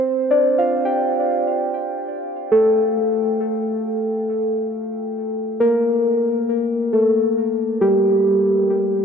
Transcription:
Already playing: C5
0.31 D5
0.58 F5
0.85 G5
2.52 A4
5.60 A#4
6.93 A4
7.81 G4

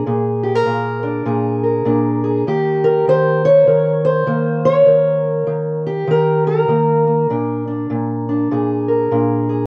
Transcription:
Already playing: A#4
0.06 A#2 G#4
0.43 G4
0.55 A#4
0.66 A#2
1.03 D4
1.26 A#2 G#4
1.63 A#4
1.85 A#2 D4
2.24 G#4
2.47 D#3 A#3 G4
2.84 A#4
3.07 D#3 C5
3.45 C#5
3.67 D#3 A#4
4.05 C5
4.26 D#3 A#3
4.65 C#5
4.86 D#3 A#4
5.47 D#3
5.87 G4
6.08 D#3 A#4
6.47 A#4
6.68 D#3 A#3
7.07 A#3
7.30 A#2 D4
7.67 D4
7.90 A#2
8.29 D4
8.51 A#2 G#4
8.88 A#4
9.11 A#2 D4
9.49 G#4

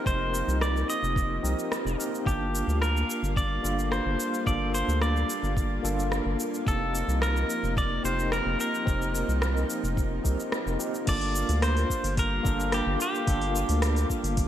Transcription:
Already playing: F3 A#3 C4 D#4 G4 A#4
0.04 F1 C4 D#4 G4 A#4 C5, kick, shaker
0.35 shaker
0.48 C2, shaker
0.61 D5, cross-stick, shaker
0.77 shaker
0.90 D#5, shaker
1.03 F1, shaker
1.16 kick, shaker
1.43 C2 C4 D#4 G4 A#4, shaker
1.59 shaker
1.72 cross-stick, shaker
1.85 F1, shaker
1.98 C4 D#4 G4 A#4, shaker
2.15 shaker
2.25 G1 G3 A#3 D4 F4 G4 A5, kick, shaker
2.55 shaker
2.67 D2, shaker
2.82 A#4, cross-stick, shaker
2.97 shaker
3.10 shaker
3.23 G1, shaker
3.36 D5, kick, shaker
3.62 G1 A#3 D4 F4 A4, shaker
3.79 shaker
3.92 C5, cross-stick, shaker
4.06 G1
4.20 shaker
4.34 shaker
4.44 G1 A#3 D4 F4 A4 D5, kick, shaker
4.74 C5, shaker
4.88 D2, shaker
5.02 D5, cross-stick, shaker
5.17 shaker
5.30 shaker
5.43 G1, shaker
5.57 kick, shaker
5.83 G1 A#3 D4 F4 A4, shaker
5.99 shaker
6.12 cross-stick, shaker
6.26 G1
6.40 shaker
6.54 shaker
6.65 F1 F3 A#3 C4 D#4 G4 A4, kick, shaker
6.95 shaker
7.08 C2, shaker
7.22 A#4, cross-stick, shaker
7.37 shaker
7.50 shaker
7.63 F1, shaker
7.77 D5, kick, shaker
8.03 F1 C4 D#4 G4 A#4 C5, shaker
8.19 shaker
8.32 A#4, cross-stick, shaker
8.46 F1
8.60 A#4, shaker
8.75 shaker
8.85 F1 C4 D#4 G4 A#4, kick, shaker
9.02 shaker
9.15 shaker
9.28 C2, shaker
9.42 cross-stick, shaker
9.57 shaker
9.70 shaker
9.84 F1, shaker
9.97 kick, shaker
10.23 C2 C4 D#4 G4 A#4, kick, shaker
10.40 shaker
10.52 cross-stick, shaker
10.66 F1, shaker
10.79 C4 D#4 G4 A#4, shaker
10.95 shaker
11.05 G1 G3 A#3 D4 F4 A4 D5, kick, open hi-hat, crash, shaker
11.21 open hi-hat
11.36 shaker
11.49 D2, open hi-hat, shaker
11.62 C5, cross-stick, open hi-hat, shaker
11.77 open hi-hat, shaker
11.90 kick, shaker
12.04 G1, open hi-hat, shaker
12.17 A#4, kick, open hi-hat, shaker
12.43 G1 A#3 D4 F4 A4, kick, shaker
12.60 shaker
12.72 G4, cross-stick, open hi-hat, shaker
12.86 G1
13.01 G4, shaker
13.15 shaker
13.25 G1 A#3 D4 F4 A4, kick, open hi-hat, shaker
13.41 open hi-hat
13.56 shaker
13.69 D2, open hi-hat, shaker
13.82 cross-stick, open hi-hat, shaker
13.96 open hi-hat, shaker
14.10 kick, shaker
14.24 G1, open hi-hat, shaker
14.37 kick, open hi-hat, shaker

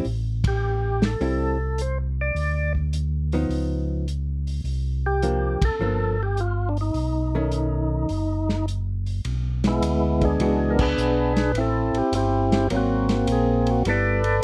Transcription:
0.05 A1, open hi-hat
0.44 G4, kick, ride
1.02 A4, snare, open hi-hat
1.20 C2 G3 C4 E4, open hi-hat
1.78 C5, closed hi-hat
2.21 D5
2.35 D2, open hi-hat
2.75 kick
2.93 closed hi-hat
3.32 F3 B3 D#4, open hi-hat
3.49 C#2, open hi-hat
4.08 closed hi-hat
4.47 open hi-hat
4.64 C2, open hi-hat
5.06 G4
5.22 F3 A#3 D4, closed hi-hat
5.61 C2 A4, kick, ride
5.79 G1 F3 A#3 D4
6.23 G4
6.37 F4, closed hi-hat
6.69 D4
6.77 open hi-hat
6.81 D#4
6.94 B1, open hi-hat
7.35 D#3 A3 C#4
7.52 closed hi-hat
8.09 F#1, open hi-hat
8.49 snare
8.68 closed hi-hat
9.06 open hi-hat
9.25 B1, ride
9.64 G#3 B3, snare, ride
9.68 E4
9.81 D2, hi-hat pedal, ride
10.21 B3 D4 G#4, kick, ride
10.39 C#2 E3 G#3 D4 F#4, ride
10.70 A#4
10.79 D4 G#4 B4, kick, crash
10.97 B1, hi-hat pedal
11.36 snare, ride
11.54 A1 C4 E4, ride
11.61 A4
11.93 A1, ride
11.97 G4
12.12 G1 C4 E4, hi-hat pedal, ride
12.17 G4
12.52 snare, ride
12.70 G#1 F#3 A#3 C4, ride
12.75 A#3 C4 F#4
13.09 snare, ride
13.27 A#1, hi-hat pedal, ride
13.32 G#4
13.67 ride
13.71 F#4
13.85 G1 G3 B3 E4 A4, ride
13.89 A4 B4 D5
14.24 ride

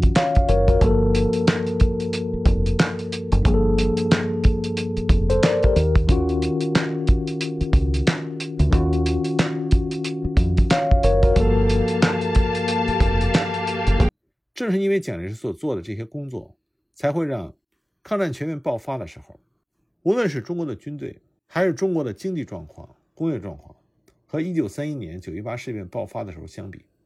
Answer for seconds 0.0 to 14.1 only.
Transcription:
Already playing: D#3 C#4 F4 F#4
0.02 kick, closed hi-hat
0.15 C#5 F5, snare, clap, closed hi-hat
0.35 kick, closed hi-hat
0.49 F#1 A#4 C#5, closed hi-hat
0.68 F#4 A#4, kick, closed hi-hat
0.80 G1 G2 F3 A#3, kick, closed hi-hat
0.85 A4
1.15 closed hi-hat
1.33 closed hi-hat
1.47 snare, clap, closed hi-hat
1.67 closed hi-hat
1.80 kick, closed hi-hat
2.00 closed hi-hat
2.13 closed hi-hat
2.33 muted fingered electric bass stroke
2.45 F1, kick, closed hi-hat
2.66 closed hi-hat
2.79 snare, clap, closed hi-hat
2.99 closed hi-hat
3.12 closed hi-hat
3.32 F#1, closed hi-hat
3.43 G1 G2 F3 A#3, kick, closed hi-hat
3.48 G#4
3.54 A4
3.78 closed hi-hat
3.97 closed hi-hat
4.11 snare, clap, closed hi-hat
4.44 kick, closed hi-hat
4.64 closed hi-hat
4.77 closed hi-hat
4.97 muted fingered electric bass stroke, closed hi-hat
5.09 F1, kick, closed hi-hat
5.30 A4 C5, closed hi-hat
5.43 A#4 D5, snare, clap, closed hi-hat
5.63 G4 A#4, kick, closed hi-hat
5.76 D#2, closed hi-hat
5.95 kick, closed hi-hat
6.07 D#3 C#4 F4, kick, closed hi-hat
6.12 F#4
6.29 closed hi-hat
6.42 closed hi-hat
6.61 closed hi-hat
6.75 snare, clap, closed hi-hat
7.07 kick, closed hi-hat
7.27 closed hi-hat
7.41 closed hi-hat
7.61 muted fingered electric bass stroke, closed hi-hat
7.73 C#2, kick, closed hi-hat
7.94 closed hi-hat
8.07 snare, clap, closed hi-hat
8.40 closed hi-hat
8.59 D2, closed hi-hat
8.70 D#2 D#3 C#4 F4, kick, closed hi-hat
8.75 F#4
8.93 closed hi-hat
9.06 closed hi-hat
9.24 closed hi-hat
9.39 snare, clap, closed hi-hat
9.71 kick, closed hi-hat
9.91 closed hi-hat
10.04 closed hi-hat
10.24 muted fingered electric bass stroke
10.37 F2, kick, closed hi-hat
10.57 kick, closed hi-hat
10.70 C#5 F5, snare, clap, closed hi-hat
10.91 kick
11.03 F#1 A#4 C#5, closed hi-hat
11.23 F#4 A#4, kick, closed hi-hat
11.35 G1 G2 F3 A#3 G4 F5 A5, kick, closed hi-hat
11.40 A4
11.69 closed hi-hat
11.88 closed hi-hat
12.02 snare, clap, closed hi-hat
12.21 closed hi-hat
12.35 kick, closed hi-hat
12.55 closed hi-hat
12.68 closed hi-hat
12.88 muted fingered electric bass stroke, closed hi-hat
13.00 F1, kick, closed hi-hat
13.21 closed hi-hat
13.34 snare, clap, closed hi-hat
13.54 closed hi-hat
13.67 closed hi-hat
13.87 F#1, closed hi-hat
13.98 G1 G2 F3 A#3, kick, closed hi-hat
14.02 G#4 G5

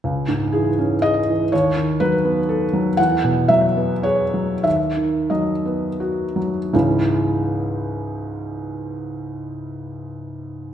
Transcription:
0.04 C#2
0.28 G#2
0.52 E3 G#4
0.79 C#4
1.02 G#4 D#5
1.28 E3
1.52 D#2 C#5
1.77 D#3
2.00 F#3 B4
2.24 B3
2.49 A4
2.73 F#3
2.97 E2 F#5
3.24 B2
3.48 F#3 E5
3.77 B3
4.03 G#4 C#5
4.34 F#3
4.63 D#2 E5
4.97 D#3
5.30 F#3 D#5
5.65 B3
6.00 F#4
6.36 F#3
6.73 C#2 G#2 E3 G#3 C#4 E4

